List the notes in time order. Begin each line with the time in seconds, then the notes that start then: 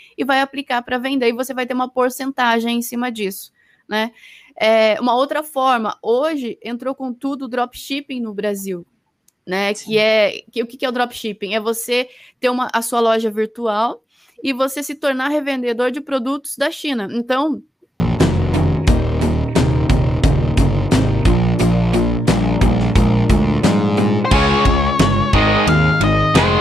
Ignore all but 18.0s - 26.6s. Already playing: A#1 F#2 E3 A#3 C#4 F#4 A#4
18.19 F1 F#2 D#3 F#3 A#3 C#4 F#4 A#4, snare, closed hi-hat
18.53 F#2 D#3 C#4 F#4 A#4, closed hi-hat
18.87 D#1 D#2 A#2 D#3 A#3 D#4 G4 A#4, kick, closed hi-hat
19.21 D#2 A#2 D#4 G4 A#4, closed hi-hat
19.55 D#1 D#2 C3 D#3 A#3 D#4 G4 A#4, snare, closed hi-hat
19.89 D#1 D#2 C3 D#4 G4 A#4, kick, closed hi-hat
20.23 D#1 D#2 C#3 A#3 D#4 G4 A#4, kick, closed hi-hat
20.57 G1 D#2 C#3, kick, closed hi-hat
20.91 G#1 D#2 C3 D#3 A#3 D#4 G4 A#4, snare, closed hi-hat
21.25 A#1 A#2 F3 A#3 D4 F4 A#4, kick, closed hi-hat
21.58 A#1 A#2 F3 A#3 D4 F4 A#4, closed hi-hat
21.92 A#2 F3 A#3 D4 F4 A#4, closed hi-hat
22.27 A#1 A#2 F3 G3 A#3 D4 F4 A#4, snare, closed hi-hat
22.61 A#1 A#2 G3 A#3 D4 F4 A#4, kick, closed hi-hat
22.80 snare
22.94 A#1 A#2 G#3 A#3 D4 F4 A#4, kick, closed hi-hat
23.29 D2 A#2 G#3, kick, closed hi-hat
23.63 G#2 A#2 F3 G3 A#3 D4 F4 A#4, snare, closed hi-hat
23.97 A#2 G3 A#3 D4 F4 A#4, closed hi-hat
24.25 C5
24.31 C#2 C#3 G#3 C#4 F4 G#4 C#5, kick, crash
24.65 C#2 C#3 G#3 C#4 F4 G#4, kick, ride
24.99 G1 C#3 G#3 C#4 F4 G#4, snare, ride
25.33 G#1 G#2 D#3 G#3 C4 D#4 G#4 D#5, kick, ride
25.67 D#2 G#2 D#3 G#3 C4 D#4 G#4 F5, ride
26.00 G#1 G#2 D#3 D#5, ride
26.35 F1 G#2 D#3 G#3 C4 D#4 G#4 C5, snare, ride